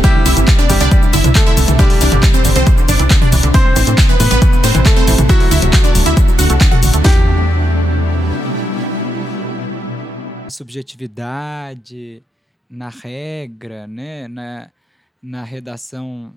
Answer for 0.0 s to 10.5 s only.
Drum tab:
HH |x-oxx-oxx-oxx-ox|xooxx-oxx-oxx-ox|x-oxx-oxx-oxx-ox|xooxx-oxx-oxx-ox|
SH |x-xxxxxxxxxxx-xx|x-xxxxxxxxxxx-xx|x-xxxxxxxxxxx-xx|x-xxxxxxxxxxx-xx|
CP |----x-------x---|----x-------x---|----x-------x---|----x-------x---|
SD |----------------|----------------|----------------|----------------|
T2 |-----------o---o|---o---------o--|-----------o---o|---o---------o--|
BD |o---o---o---o---|o---o---o---o---|o---o---o---o---|o---o---o---o---|

HH |----------------|----------------|
SH |----------------|----------------|
CP |----------------|----------------|
SD |o---------------|----------------|
T2 |----------------|----------------|
BD |o---------------|----------------|